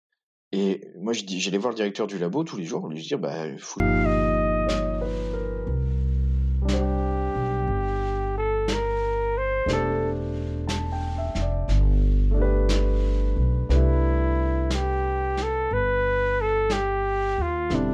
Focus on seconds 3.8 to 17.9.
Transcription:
Already playing: upright bass G1, grand piano A#2 F3 D#4 G4, flugelhorn F5
4.06 flugelhorn D#5
4.67 grand piano C#5, brush sweep, snare, hi-hat pedal
5.01 grand piano B4
5.33 grand piano A#4
5.67 upright bass C2, brush sweep
6.62 grand piano G3 D4
6.68 grand piano G4, flugelhorn G4, brush sweep, snare, hi-hat pedal
6.73 grand piano C5
7.35 upright bass B1
7.67 upright bass G1, brush sweep
8.38 flugelhorn A4
8.68 brush sweep, snare, hi-hat pedal
8.72 flugelhorn A#4
9.38 flugelhorn C5
9.66 upright bass E1, grand piano A3 D4 G4, brush sweep, snare
9.71 flugelhorn A4, grand piano C5
10.67 grand piano A5, brush sweep, snare, hi-hat pedal
10.92 grand piano G5
11.18 grand piano E5
11.35 upright bass F1, snare
11.41 grand piano D5
11.68 upright bass G1, brush sweep, snare
12.31 grand piano A3 D4
12.38 grand piano G4 B4
12.69 brush sweep, snare, hi-hat pedal
13.37 upright bass B1
13.69 upright bass C2, grand piano A3 D4 G4 B4, brush sweep, snare
13.76 flugelhorn E4
14.70 flugelhorn G4, brush sweep, snare, hi-hat pedal
15.37 snare
15.42 flugelhorn A4
15.70 upright bass G1, flugelhorn B4, brush sweep
16.41 flugelhorn A4
16.70 flugelhorn G4, brush sweep, snare, hi-hat pedal
17.38 upright bass D#2, flugelhorn F4
17.70 upright bass E1, grand piano D3 G3 C4 E4, brush sweep, snare
17.75 flugelhorn D4

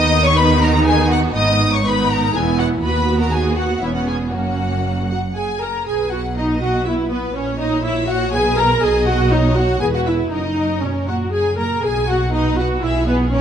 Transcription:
Already playing: double bass section D#2, cello section D#3, viola section B3 D#4, violin section D#5 D#6
0.24 violin section C#5 C#6
0.36 viola section B3 D#4, violin section B4 B5
0.62 violin section A#4 A#5
0.86 violin section G#4 G#5
1.10 violin section F#4 F#5
1.35 double bass section G#1, cello section G#2, viola section B3 D#4, violin section D#5 D#6
1.72 violin section C#5 C#6
1.84 viola section B3 D#4, violin section B4 B5
2.10 violin section A#4 A#5
2.33 double bass section E1, cello section E2, viola section B3 E4, violin section G#4 G#5
2.58 violin section F#4 F#5
2.83 double bass section D#2, cello section D#2, viola section B3 F#4, violin section B4 B5
3.20 violin section A#4 A#5
3.32 violin section G#4 G#5
3.57 violin section F#4 F#5
3.82 double bass section E1, cello section E2, viola section B3 C#4, violin section E4 E5
3.95 violin section F#4 F#5
4.07 violin section G#4 G#5
4.34 double bass section F#1, cello section F#2, viola section A#3 C#4, violin section F#4 F#5
5.10 viola section F#4, violin section F#5
5.36 viola section G#4, violin section G#5
5.62 viola section A#4, violin section A#5
5.87 double bass section B1, cello section B2, viola section G#4, violin section B4 G#5
6.11 viola section F#4, violin section F#5
6.37 viola section D#4, violin section D#5
6.62 viola section F#4, violin section F#5
6.86 viola section E4, violin section B4 E5
7.11 viola section B3, violin section B4
7.36 double bass section A#1, cello section A#2, viola section C#4, violin section C#5
7.60 viola section D#4, violin section D#5
7.85 viola section E4, violin section C#5 E5
8.09 viola section F#4, violin section F#5
8.33 double bass section B1, cello section B2, viola section G#4, violin section B4 G#5
8.57 viola section A#4, violin section A#5
8.82 double bass section B1, cello section B2, viola section G#4, violin section D#5 G#5
9.06 viola section F#4, violin section F#5
9.31 viola section D#4, violin section C#5 D#5
9.56 viola section F#4, violin section F#5
9.81 double bass section E1, cello section E2, viola section G#4, violin section B4 G#5
9.94 viola section F#4, violin section F#5
10.06 viola section E4, violin section E5
10.32 double bass section F#1, cello section F#2, viola section D#4, violin section A#4 D#5
10.82 cello section B2, viola section C#4, violin section C#5
11.08 cello section A#2, viola section F#4, violin section F#5
11.33 cello section F#2, viola section G#4, violin section G#5
11.58 cello section A#2, viola section A#4, violin section A#5
11.84 double bass section B1, cello section B2, viola section G#4, violin section G#5
12.09 viola section F#4, violin section F#5
12.33 viola section D#4, violin section B4 D#5
12.59 viola section F#4, violin section F#5
12.83 double bass section B1, cello section B2, viola section E4, violin section G#4 E5
13.07 viola section B3, violin section B4
13.32 double bass section A#1, cello section A#2, viola section C#4, violin section A#4 C#5

